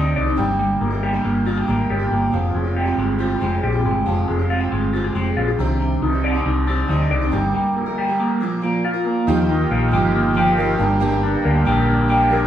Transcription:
Already playing: D2 C3 G3 C4 D4 D#4 G4 D5
0.16 C2 D5
0.26 G3 C4 D4 G4
0.37 G1 G2 D3 G3 A#3 D4 G4
0.59 G3
0.81 G1 A#3
0.90 G3 A#3 D4 G4
1.03 G4
1.13 G3 A#3 D4 G4
1.25 G1 A#3
1.45 G3 A#3 D4 F4 G4
1.58 G4
1.67 G#1 G3 A#3 D4 G4
1.90 G1 G4
1.99 G3 A#3 D4 G4
2.12 G1 A#3
2.32 F1 F3 G#3 C4 F4 G4
2.55 F1 G#3
2.64 C4 F4 G4
2.76 G4
2.86 C4 F4 G4
2.98 G1 G#3
3.18 G#3 C4 F4 G4
3.40 F1 G#3 C4 F4 G4
3.63 A#1 G4
3.72 C4 F4 G4
3.85 G1 G#3
4.06 F1 F3 G#3 C4 F4 G4
4.28 F1 G#3
4.39 C4 F4 G4
4.50 F4
4.60 C4 F4 G4
4.72 G1 G#3
4.93 G#3 C4 F4 G4
5.04 G4
5.15 F1 G#3 C4 F4 G4
5.37 A#1 F4
5.48 C4 F4 G4
5.59 C2 C3 D#3 G3 C4 D4 G4
5.80 C3
6.02 C2 D#4
6.13 G3 C4 D4 G4
6.24 D5
6.34 G3 C4 D4 G4
6.46 C2 D#4
6.67 G3 C4 D4 G4 D5
6.88 D2 G3 C4 D4 D#4 G4
7.11 C2 D5
7.21 G3 C4 D4 G4
7.31 G1 G2 D3 G3 A#3 G4 A#4
7.54 G3
7.76 A#3
7.86 G3 A#3 G4 A#4
7.98 G4
8.08 G3 A#3 G4 A#4
8.20 A#3
8.40 A#2 F3 A#3 F4 A#4
8.62 F3 A#3 F4 A#4
8.85 F4
8.93 F3 A#3 F4 A#4
9.06 A#3
9.27 D#2 D#3 F3 A#3 D#4 F4 G4
9.38 A#3 F4 G4
9.49 D#4
9.71 A#1 A#3
9.91 G1 F3 A#3 F4 G4
10.15 A#3
10.35 F3 A#3 F4 G4
10.57 F3 A#3 F4 G4
10.78 G1 G2 G3 A#3 D4 G4
11.00 G2 D3 G3 A#3 D4 G4
11.11 G3 A#3 D4 G4
11.23 D4
11.45 D2 A#3
11.65 A#1 G3 A#3 D4 G4
11.88 A#3
12.08 G3 A#3 D4 G4
12.30 G3 A#3 D4 G4

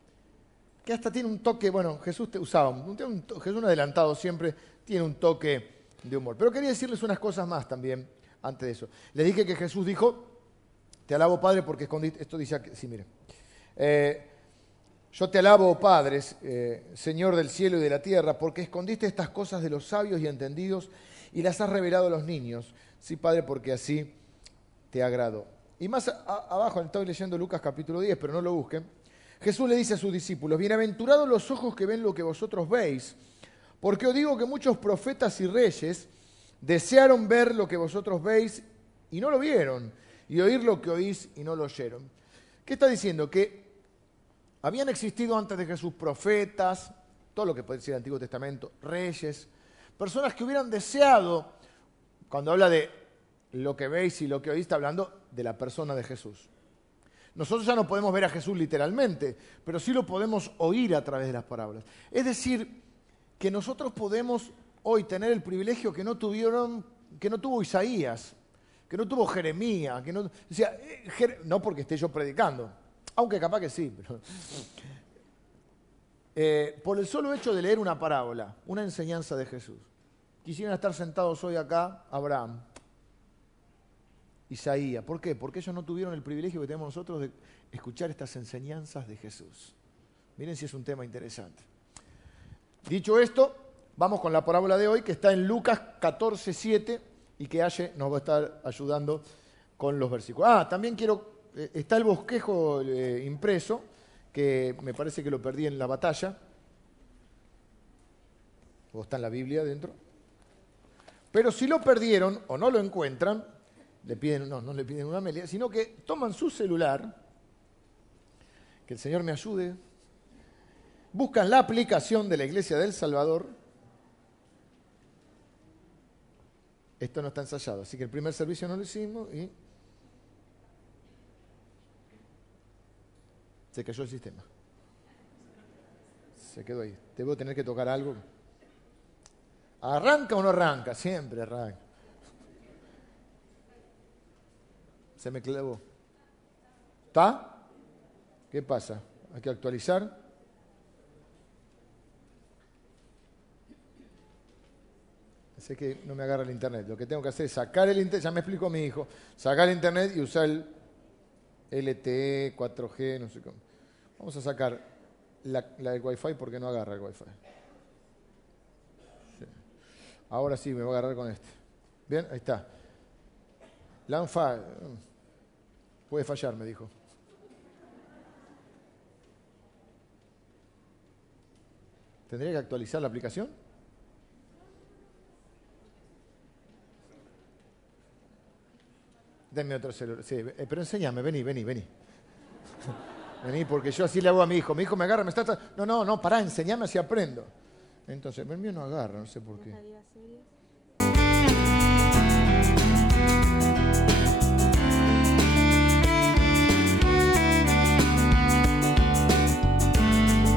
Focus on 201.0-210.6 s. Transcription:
Already playing: B3
201.00 B3 D4 A4, shaker
201.14 G1 G3 B3 D4 A4, kick, shaker
201.33 shaker
201.47 B1 G3 B3 D4 A4, snare, shaker
201.65 B3 D4 A4, shaker
201.80 F#1, shaker
201.98 B3 D4 A4, shaker
202.12 E1 E2 B2 G3 A3 B3 E4 F#4, shaker
202.30 shaker
202.45 G3 B3 E4 F#4
202.63 G3 B3 E4 F#4, shaker
202.77 E2 B2 G3 A3 B3 E4 F#4, snare, shaker
202.95 G3 B3 E4 F#4, shaker
203.10 G3 B3 E4 F#4, kick, shaker
203.28 snare, shaker
203.43 E2, kick, shaker
203.60 G3 B3 E4 F#4, shaker
203.75 E1 G3 B3 E4 F#4
203.94 shaker
204.08 E2 B2 G3 B3 E4 F#4, snare, shaker
204.26 G3 B3 E4 F#4, shaker
204.41 C2, shaker
204.58 G3 B3 E4 F#4, shaker
204.73 D2 D3 F#3 A3 C4 D4 E4, kick, shaker
204.91 shaker
205.06 F#3 A3 D4 E4
205.24 A3 D4 E4, shaker
205.38 D3 F#3 A3 D4 E4, snare, shaker
205.56 A3 D4 E4, shaker
205.71 F#3 A3 D4 E4, shaker
205.89 shaker
206.04 D3 E4, kick, shaker
206.21 A3 D4 E4, shaker
206.36 D2 F#3 A3 D4 E4, kick
206.55 shaker
206.69 F#2 D3 F#3 A3 D4 E4, snare, shaker
206.87 shaker
207.01 D2 D3 B3 D4 F#4, kick
207.20 shaker
207.34 D2 E4, shaker
207.52 shaker
207.66 D3 B3 D4 F#4, shaker
207.83 B3 D4 F#4, shaker
207.98 D3 B3 D4 F#4, snare, shaker
208.16 B3 D4 F#4, shaker
208.31 D3 B3 D4 F#4, kick
208.49 shaker
208.64 D3, kick, shaker
208.82 B3 D4 F#4, shaker
208.96 D2 D3 B3 D4 F#4, kick
209.15 shaker
209.29 D3 B3 D4 F#4, snare, shaker
209.47 B3 D4 F#4, shaker
209.63 F#1
209.80 B3 D4 F#4, shaker
209.94 G1 G3 A3 B3 D4 A4, kick, shaker
210.12 shaker
210.26 G3 B3 D4 A4, shaker
210.44 B3 D4 A4, shaker

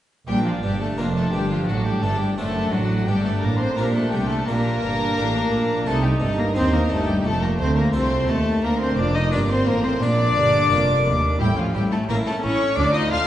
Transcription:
0.27 A#1 A#2 G3 D4 G4 G5
0.45 F3 F4 F5
0.63 G1 G2 G3 G4 G5
0.81 A3 A4 A5
0.97 F1 F2 A#3 D4 F4 A#4 A#5
1.14 A3 A4 A5
1.32 G1 G2 G3 G4 G5
1.50 F3 F4 F5
1.67 A1 A2 F#3 D4 F#4 F#5
1.85 G3 G4 G5
2.02 G1 G2 A3 A4 A5
2.20 G3 G4 G5
2.36 F#1 F#2 A3 C4 D4 F#4 A4 A5
2.70 A1 A2 F#3 F#4 F#5
3.06 G1 G2 G3 D4 G4 G5
3.24 A3 A4 A5
3.42 A1 A2 A#3 A#4 A#5
3.58 C4 C5 C6
3.75 A#1 A#2 A#3 D4 G4 A#4 A#5
3.79 A#3
3.94 A3 A4 A5
4.10 C2 C3 G3 G4 G5
4.28 A3 A4 A5
4.44 A#1 A#2 D4 A#4 A#5
4.48 A#3 D4 G4
4.82 G1 G2
5.17 A1 A2 A#3 D4 G4
5.51 A#1 A#2
5.85 C2 C3 A3 D#4 A4 A5
6.04 G3 G4 G5
6.20 G1 G2 A3 A4 A5
6.38 A#3 A#4 A#5
6.55 D#2 C4 D#4 G4 C5 C6
6.72 A#3 A#4 A#5
6.89 G1 G2 A3 A4 A5
7.07 G3 G4 G5
7.23 F1 F2 A3 A4 A5
7.41 A#3 A#4 A#5
7.58 D2 C5 C6
7.63 C4
7.76 A#3 A#4 A#5
7.92 C2 A3 C4 F4 A4 C5 C6
7.96 C4
8.27 D#2 A3 A4 A5
8.62 D2 A#3 A#4 A#5
8.79 C4 C5 C6
8.97 F1 F2 D4 D5 D6
9.14 D#4 D#5 D#6
9.31 G1 G2 A#3 D4 F4 A#4 D5 D6
9.49 C4 C5 C6
9.67 A1 A2 A#3 A#4 A#5
9.84 C4 C5 C6
10.01 A#1 A#2 A#3 D4 F4 A#4 D5 D6
10.36 G1 G2
10.70 F1 F2 A#3 F4 A#4
11.05 D#2
11.39 A1 A2 G3 E4 G4 G5
11.57 F3 C#4 F4 F5
11.74 A1 A2 G3 E4 G4 G5
11.92 A3 C#4 A4 A5
12.09 A1 A2 A#3 C#4 E4 A4 A#4 A#5
12.26 A3 C#4 A4 A5
12.42 A1 A2 C#4 E4 C#5 C#6
12.61 C#4
12.77 D2 D4 D5 D6
12.94 D#4 F4 D#5 D#6
13.11 D2 D4 F4 F5 F6

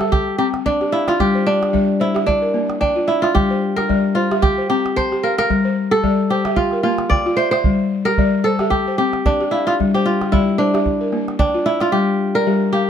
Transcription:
Already playing: A4 C5
0.00 G4 E5, calabash click
0.12 G4, calabash thump, calabash click
0.28 calabash click
0.38 C4 G4
0.54 calabash click
0.66 D4 A5, calabash thump
0.81 G4, calabash click
0.92 E4 F5
1.08 F4 F5, calabash click
1.20 G3 G4, calabash thump
1.35 C5
1.47 D4, calabash click
1.61 G4, calabash click
1.73 G3 D5, calabash thump
2.00 E4 C5
2.14 G4 E5, calabash click
2.27 D4, calabash thump
2.42 A#4
2.54 A#3
2.70 calabash click
2.81 D4 G5, calabash thump
2.96 F4
3.08 E4 E5, calabash click
3.22 F4 E5, calabash click
3.35 G3 G4, calabash thump
3.50 C5
3.76 G4 A#4, calabash click
3.89 G3 D5, calabash thump
4.15 F4 C5
4.31 G4 E5, calabash click
4.42 G4, calabash thump, calabash click
4.58 C5, calabash click
4.70 C4 G4
4.86 calabash click
4.96 C5 A5, calabash thump
5.12 G4, calabash click
5.23 A#4 F5
5.38 A#4 F5, calabash click
5.50 G3, calabash thump
5.65 C5
5.91 G4 A4, calabash click
6.04 G3 D5, calabash thump
6.30 G4 C5
6.45 G4 E5, calabash click
6.56 F4, calabash thump, calabash click
6.71 A#4, calabash click
6.83 A#3 F4
6.98 calabash click
7.10 D5 G5, calabash thump
7.26 F4, calabash click
7.37 C5 E5
7.51 C5 E5, calabash click
7.64 G3, calabash thump
8.05 G4 A#4, calabash click
8.18 G3 D5, calabash thump
8.44 A4 C5
8.59 G4 E5, calabash click
8.70 G4, calabash thump, calabash click
8.86 C5, calabash click
8.98 C4 G4
9.13 calabash click
9.26 D4 A5, calabash thump
9.40 G4, calabash click
9.51 E4 F5
9.67 F4 F5, calabash click
9.80 G3, calabash thump
9.94 G4 C5
10.06 F4
10.21 G4, calabash click
10.32 G3 E4 D5, calabash thump
10.58 D4 C5
10.74 G4 E5, calabash click
10.86 calabash thump
11.01 A#4
11.12 A#3, calabash click
11.28 calabash click
11.39 D4 G5, calabash thump, calabash click
11.54 F4
11.66 E4 E5, calabash click
11.81 F4 E5, calabash click
11.92 G3 G4
12.35 A#4 D5
12.47 G3 G4
12.73 G4 F5

